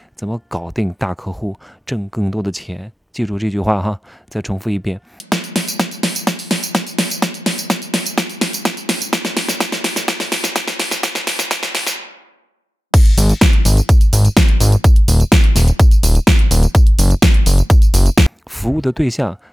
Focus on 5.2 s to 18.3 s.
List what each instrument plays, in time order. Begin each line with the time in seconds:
5.20 closed hi-hat
5.32 kick, snare, closed hi-hat, tambourine
5.44 closed hi-hat, tambourine
5.56 snare, open hi-hat
5.68 closed hi-hat, tambourine
5.80 kick, snare, closed hi-hat, tambourine
5.91 closed hi-hat, tambourine
6.03 snare, open hi-hat
6.15 closed hi-hat, tambourine
6.27 kick, snare, closed hi-hat, tambourine
6.39 open hi-hat, tambourine
6.51 snare, open hi-hat
6.63 closed hi-hat, tambourine
6.75 kick, snare, closed hi-hat, tambourine
6.87 closed hi-hat, tambourine
6.99 snare, open hi-hat
7.10 closed hi-hat, tambourine
7.22 kick, snare, closed hi-hat, tambourine
7.34 closed hi-hat, tambourine
7.46 snare, open hi-hat
7.58 closed hi-hat, tambourine
7.70 kick, snare, closed hi-hat, tambourine
7.82 closed hi-hat, tambourine
7.94 snare, open hi-hat
8.06 closed hi-hat, tambourine
8.18 kick, snare, closed hi-hat, tambourine
8.30 closed hi-hat, tambourine
8.41 snare, open hi-hat
8.53 closed hi-hat, tambourine
8.65 kick, snare, closed hi-hat, tambourine
8.77 closed hi-hat, tambourine
8.89 snare, open hi-hat
9.01 closed hi-hat, tambourine
9.13 kick, snare, closed hi-hat, tambourine
9.25 snare, closed hi-hat, tambourine
9.37 snare, open hi-hat
9.49 snare, closed hi-hat, tambourine
9.60 kick, snare, closed hi-hat, tambourine
9.72 snare, closed hi-hat, tambourine
9.84 snare, open hi-hat
9.96 snare, closed hi-hat, tambourine
10.08 kick, snare, closed hi-hat, tambourine
10.20 snare, open hi-hat, tambourine
10.32 snare, open hi-hat
10.44 snare, closed hi-hat, tambourine
10.56 kick, snare, closed hi-hat, tambourine
10.68 snare, closed hi-hat, tambourine
10.79 snare, open hi-hat
10.91 snare, closed hi-hat, tambourine
11.03 kick, snare, closed hi-hat, tambourine
11.15 snare, closed hi-hat, tambourine
11.27 snare, open hi-hat
11.39 snare, closed hi-hat, tambourine
11.51 kick, snare, closed hi-hat, tambourine
11.63 snare, closed hi-hat, tambourine
11.75 snare, open hi-hat
11.87 snare, closed hi-hat, tambourine
12.94 kick, closed hi-hat, crash, tambourine
13.06 closed hi-hat
13.18 analog synth bass G#1, open hi-hat, tambourine
13.29 closed hi-hat, tambourine
13.41 kick, snare, closed hi-hat, tambourine
13.53 closed hi-hat
13.65 analog synth bass G#1, open hi-hat, tambourine
13.77 closed hi-hat, tambourine
13.89 kick, closed hi-hat, tambourine
14.01 closed hi-hat, tambourine
14.13 analog synth bass G#1, open hi-hat, tambourine
14.25 closed hi-hat, tambourine
14.37 kick, snare, closed hi-hat, tambourine
14.49 closed hi-hat
14.60 analog synth bass G#1, open hi-hat, tambourine
14.72 closed hi-hat, tambourine
14.84 kick, closed hi-hat, tambourine
14.96 closed hi-hat
15.08 analog synth bass D#1, open hi-hat, tambourine
15.20 closed hi-hat, tambourine
15.32 kick, snare, closed hi-hat, tambourine
15.44 closed hi-hat
15.56 analog synth bass D#1, snare, open hi-hat, tambourine
15.68 closed hi-hat, tambourine
15.79 kick, closed hi-hat, tambourine
15.91 closed hi-hat, tambourine
16.03 analog synth bass D#1, open hi-hat, tambourine
16.15 closed hi-hat, tambourine
16.27 kick, snare, closed hi-hat, tambourine
16.39 closed hi-hat
16.51 analog synth bass D#1, open hi-hat, tambourine
16.63 closed hi-hat, tambourine
16.75 kick, closed hi-hat, tambourine
16.87 closed hi-hat
16.99 analog synth bass F#1, open hi-hat, tambourine
17.10 closed hi-hat, tambourine
17.22 kick, snare, closed hi-hat, tambourine
17.34 closed hi-hat
17.46 analog synth bass F#1, open hi-hat, tambourine
17.58 closed hi-hat, tambourine
17.70 kick, closed hi-hat, tambourine
17.82 closed hi-hat, tambourine
17.94 analog synth bass F#1, open hi-hat, tambourine
18.06 closed hi-hat, tambourine
18.18 kick, snare, closed hi-hat, tambourine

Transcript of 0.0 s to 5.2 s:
怎么搞定大客户，挣更多的钱。记住这句话哈，再重复一遍：